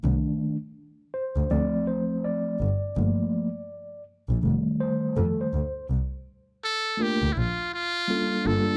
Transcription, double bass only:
X:1
M:4/4
L:1/16
Q:"Swing 16ths" 1/4=82
K:Cdor
V:1 name="Double bass" clef=bass
C,,4 z3 D,, D,,4 z2 G,,, z | G,,,4 z3 B,,, F,,,4 F,,2 D,,2 | C,,4 z3 D,, B,,,4 z2 G,,, z |]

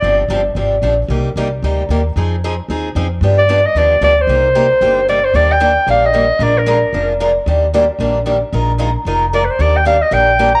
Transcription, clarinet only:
X:1
M:4/4
L:1/16
Q:"Swing" 1/4=226
K:Cm
V:1 name="Clarinet"
d2 z12 z2 | z16 | z16 | z2 d4 e2 d4 d2 c2- |
c12 d2 c2 | [K:Eb] d2 g6 f2 e6 | d2 B8 z6 | z16 |
z12 d3/2 _c/2 =c2 | d2 g2 f2 e2 g6 b2 |]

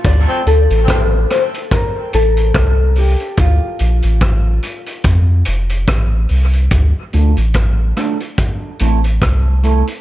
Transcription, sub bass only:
X:1
M:4/4
L:1/16
Q:"Swing 16ths" 1/4=72
K:Dm
V:1 name="Sub bass" clef=bass
D,, z D,, A,,,3 z4 A,,,2 C,,3 z | D,, z B,,, A,,,3 z2 F,,2 F,,,2 A,,,2 C,,2 | D,, z D,, A,,,3 z4 A,,,2 C,,3 z |]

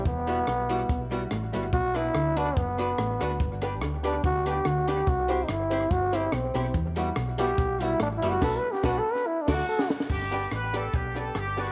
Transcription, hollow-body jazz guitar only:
X:1
M:4/4
L:1/8
Q:"Swing" 1/4=143
K:G
V:1 name="Hollow-body jazz guitar"
z [G,B,F] z [G,B,F] z [G,B,F] z [G,B,F] | z [DFB] z [DFB] z [DFB] z [DFB] | z [DGB] z [DGB] z [DGB] z [DGB] | z [EGc] z [EGc] z [EGc] z [EGc] |
z [G,B,F] z [G,B,F] z [G,B,F] z [G,B,F] | [DFB] z [DFB] z2 [FAd] z2 | z [GBd] z [GBd] z [GBd] z [GBd] |]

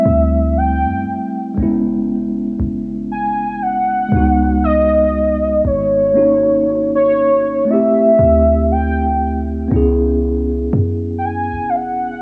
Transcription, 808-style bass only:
X:1
M:4/4
L:1/16
Q:"Swing 16ths" 1/4=59
K:F#mix
V:1 name="808-style bass" clef=bass
=D,,3 F,, z2 F,,,4 F,,,6 | C,,6 G,,,8 z2 | =D,,6 C,,4 F,,3 E,,,3 |]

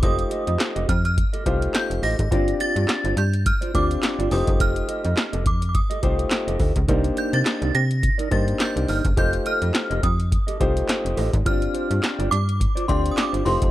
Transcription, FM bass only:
X:1
M:4/4
L:1/16
Q:"Swing 16ths" 1/4=105
K:Fmix
V:1 name="FM bass" clef=bass
F,,,2 z F,, z F,,, F,,3 z C,,2 z F,,, A,,, _A,,, | G,,,2 z G,, z G,,, G,,3 z D,,2 z G,,, F,,, ^F,,, | F,,,2 z F,, z F,,, F,,3 z C,,2 z F,,, D,, _D,, | C,,2 z C, z C,, C,3 z G,,2 z C,, G,,, ^F,,, |
F,,,2 z F,, z F,,, F,,3 z C,,2 z F,,, A,,, _A,,, | G,,,2 z G,, z G,,, G,,3 z D,,2 z G,,, F,,, ^F,,, |]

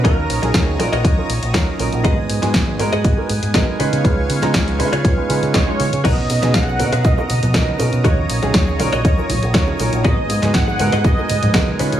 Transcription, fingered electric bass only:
X:1
M:4/4
L:1/16
Q:1/4=120
K:Abdor
V:1 name="Fingered electric bass" clef=bass
E,,2 B,,, B,,, E,,2 B,,, B,,, E,, z B,,, B,,, z2 B,,, B,,, | A,,,2 A,, A,, A,,,2 A,, A,, A,,, z A,, A,, A,,, z D, D, | D,,2 D, D, D,,2 D, D, D,, z D, D, D,, z D, D, | =B,,,2 =B,, B,, B,,,2 B,, B,, B,,, z B,, B,, B,,, z B,, B,, |
E,,2 B,,, B,,, E,,2 B,,, B,,, E,, z B,,, B,,, z2 B,,, B,,, | A,,,2 A,, A,, A,,,2 A,, A,, A,,, z A,, A,, A,,, z D, D, |]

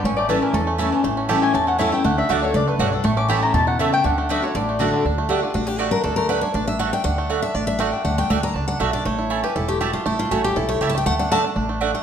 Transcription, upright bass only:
X:1
M:4/4
L:1/8
Q:1/4=240
K:D
V:1 name="Upright bass" clef=bass
A,,,4 E,,4 | A,,,4 E,,4 | D,,2 D,,2 C,,2 B,,,2 | A,,,4 E,,4 |
D,,4 A,,,4 | D,,4 A,,,4 | D,,4 A,,,4 | D,,4 A,,,4 |
D,,2 D,,2 C,,2 B,,,2 | A,,,4 E,,,4 | A,,,2 A,,,2 B,,,2 C,,2 | D,,4 A,,,4 |]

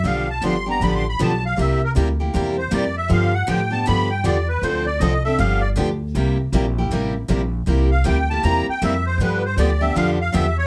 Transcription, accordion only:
X:1
M:4/4
L:1/8
Q:"Swing" 1/4=158
K:Gmix
V:1 name="Accordion"
f a c' _b (3=b c' b a f | e _B z3 c d e | f ^f g a b g d B | c d _e =e f d z2 |
z8 | z f g a _b g e c | B c d e f f e ^c |]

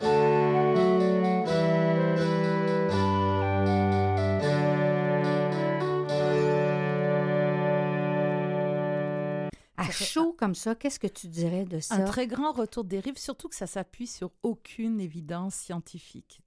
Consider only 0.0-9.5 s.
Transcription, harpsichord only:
X:1
M:6/8
L:1/8
Q:3/8=76
K:D
V:1 name="Harpsichord"
[A,Fd]6 | [EB]3 [EB]3 | [DB]6 | [DA]6 |
[D,F,DAd]6- | [D,F,DAd]6 |]
V:2 name="Harpsichord" clef=bass
D,3 F,3 | E,6 | G,,6 | D,4- D, z |
z6 | z6 |]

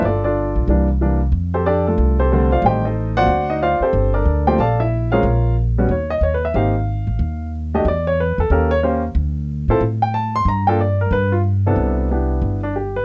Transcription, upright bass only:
X:1
M:4/4
L:1/8
Q:"Swing" 1/4=184
K:C
V:1 name="Upright bass" clef=bass
G,,,3 B,,, C,,4 | [K:F] F,,4 C,,4 | A,,,4 D,,3 z | G,,,2 D,,2 B,,,4 |
B,,,4 _E,,2 E,,2 | _A,,,3 =A,,, _E,,4 | E,,3 E,, _E,,4 | D,,3 A,, A,,4 |
G,,4 G,,4 | [K:Gmix] C,,4 G,,,4 |]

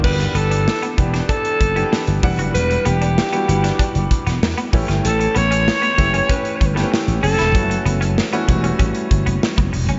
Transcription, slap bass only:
X:1
M:4/4
L:1/16
Q:1/4=96
K:Edor
V:1 name="Slap bass" clef=bass
G,,,2 G,,,3 z E,,,2 z2 F,,,2 z G,,, E,,, F,,, | E,,,2 E,,,3 z G,,,2 z F,,, z E,,, E,, z A,,, G,,, | A,,,2 A,,,3 z F,,,2 z2 G,,,2 z A,,, F,,, E,,, | F,,,2 F,,,3 z E,,,2 A,,, z G,,, F,,, z F,,, E,,, F,,, |]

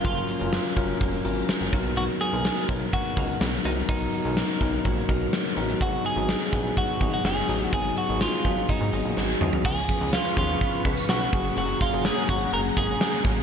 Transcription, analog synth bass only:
X:1
M:4/4
L:1/16
Q:1/4=125
K:Cblyd
V:1 name="Analog synth bass" clef=bass
G,,,2 z G,,,2 z G,,,2 F,,,2 A,,,2 G,,, G,,, =B,,,2- | =B,,,2 z B,,,2 z B,,,2 z2 D,,2 B,,,2 =C,,2 | =B,,,2 z B,,,2 z B,,,2 ^A,,,2 B,,,2 z2 =A,,,2 | A,,,2 z A,,,2 z B,,,2 z2 A,,,2 G,,,2 =A,,,2 |
A,,,2 z A,,,2 z A,,,2 z A,, A,,, B,,, A,,,2 =D,, z | D,,2 z D,,2 z E,,2 z2 D,,2 C,,2 G,,,2 | G,,,2 z G,,,2 z A,,,2 G,,,2 A,,,2 z2 =A,,,2 |]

